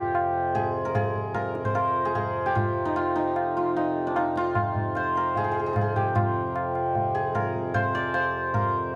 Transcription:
Already playing: harmonium F2 C3, santur F4 G4 A#4 C5 D5 D#5 F5
0.15 tabla na
0.55 santur G#4, tabla tin, tabla ge
0.85 santur A#4
0.95 santur G#4, tabla na, tabla ge
1.15 tabla ge
1.34 santur A#4, tabla na, tabla ge
1.55 tabla te
1.65 santur C5, tabla ge
1.75 santur A#4, tabla na
2.05 santur G#4
2.15 santur G#4, tabla tin, tabla ge
2.46 santur G4
2.55 santur F4, tabla tin, tabla ge
2.85 santur D#4
2.96 santur F4, tabla na
3.16 santur D#4
3.36 tabla na
3.57 santur F4
3.76 santur D#4, tabla tin
4.07 santur D4
4.16 santur D#4, tabla na
4.36 santur F4, tabla ke
4.55 tabla na, tabla ge
4.76 tabla ge
4.95 santur C5, tabla na
5.16 santur A#4, tabla na
5.36 santur G#4, tabla tin, tabla ge
5.44 santur G#4
5.51 santur G#4
5.59 santur G#4
5.66 santur G#4
5.73 santur G#4, tabla na, tabla ge
5.81 santur G#4
5.96 santur G4, tabla ge
6.15 harmonium F2 C3, santur F4, tabla na, tabla ge
6.56 tabla na
6.75 tabla na
6.95 tabla tin, tabla ge
7.15 santur G#4
7.35 santur A#4, tabla na, tabla ge
7.55 tabla ge
7.74 santur C5, tabla na, tabla ge
7.95 santur D5
8.14 santur C5, tabla na
8.54 santur A#4, tabla tin, tabla ge

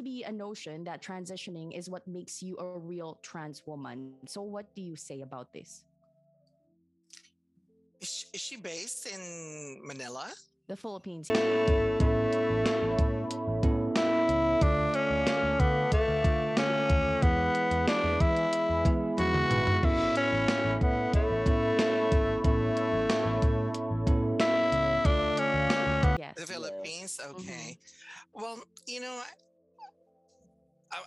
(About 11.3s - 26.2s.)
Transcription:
Already playing: tine electric piano A2 B3 C#4 E4 A4, tenor saxophone A3, analog synth pad A4 C#5 E5 B5
11.35 snare, closed hi-hat
11.68 picked electric bass G#1, kick, closed hi-hat
11.99 picked electric bass A1, tine electric piano A2 B3 C#4 E4 A4, tenor saxophone A3, kick, closed hi-hat
12.33 closed hi-hat
12.50 picked electric bass A1
12.66 snare, closed hi-hat
12.82 picked electric bass A1
12.98 picked electric bass A2, kick, closed hi-hat
13.31 closed hi-hat
13.47 picked electric bass A1
13.63 picked electric bass A2, tine electric piano B3 C#4 E4 A4, kick, closed hi-hat
13.96 tenor saxophone E4, snare, closed hi-hat
14.29 picked electric bass C#2, closed hi-hat
14.61 picked electric bass D2, tine electric piano D3 A3 F4 A4, tenor saxophone D4, analog synth pad A4 F5 D6, kick, closed hi-hat
14.94 tenor saxophone C#4, closed hi-hat
15.10 picked electric bass D2
15.27 snare, closed hi-hat
15.43 picked electric bass D2
15.60 picked electric bass D3, tenor saxophone B3, kick, closed hi-hat
15.92 tenor saxophone A3, kick, closed hi-hat
16.08 picked electric bass D2
16.24 picked electric bass D3, tine electric piano D3 A3 F4 A4, kick, closed hi-hat
16.57 tenor saxophone C#4, snare, closed hi-hat
16.90 picked electric bass D#2, kick, closed hi-hat
17.22 picked electric bass E2, tine electric piano E3 G#3 B3 E4 G#4, tenor saxophone B3, analog synth pad G#4 B4 E5 B5, kick, closed hi-hat
17.55 closed hi-hat
17.71 picked electric bass E2, closed hi-hat
17.88 tenor saxophone D4, snare, closed hi-hat
18.04 picked electric bass E2
18.20 picked electric bass E3, tenor saxophone E4, kick, closed hi-hat
18.37 closed hi-hat
18.53 closed hi-hat
18.69 picked electric bass E2
18.85 picked electric bass E3, tine electric piano G#3 B3 E4 G#4, kick, closed hi-hat
19.18 picked electric bass E2, tenor saxophone F#4, closed hi-hat, high tom
19.34 mid tom
19.51 picked electric bass G#1, closed hi-hat, mid tom
19.67 floor tom
19.83 picked electric bass A1, tine electric piano A2 B3 C#4 E4 A4, tenor saxophone E4, analog synth pad A4 C#5, kick, crash
20.16 tenor saxophone C#4, closed hi-hat
20.33 picked electric bass A1
20.48 snare, closed hi-hat
20.65 picked electric bass A1
20.81 picked electric bass A2, tenor saxophone B3, kick, closed hi-hat
21.14 tenor saxophone A3, kick, closed hi-hat
21.30 picked electric bass A1
21.46 picked electric bass A2, tine electric piano B3 C#4 E4 A4, kick, closed hi-hat
21.79 snare, closed hi-hat
22.12 picked electric bass G#1, kick, closed hi-hat
22.44 picked electric bass A1, tine electric piano A2 B3 C#4 E4 A4, tenor saxophone A3, kick, closed hi-hat
22.77 closed hi-hat
22.93 picked electric bass A1
23.10 snare, closed hi-hat
23.25 picked electric bass A1
23.42 picked electric bass A2, kick, closed hi-hat
23.74 closed hi-hat
23.91 picked electric bass A1
24.07 picked electric bass A2, tine electric piano B3 C#4 E4 A4, kick, closed hi-hat
24.40 tenor saxophone E4, snare, closed hi-hat
24.72 picked electric bass C#2, closed hi-hat
25.04 picked electric bass D2, tine electric piano D3 A3 F4 A4, tenor saxophone D4, analog synth pad A4 F5 D6, kick, closed hi-hat
25.37 tenor saxophone C#4, closed hi-hat
25.54 picked electric bass D2
25.70 snare, closed hi-hat
25.87 picked electric bass D2
26.03 picked electric bass D3, tenor saxophone B3, kick, closed hi-hat

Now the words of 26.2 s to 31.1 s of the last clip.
yes. The Philippines, okay. Mm-hmm. Well, you know, I,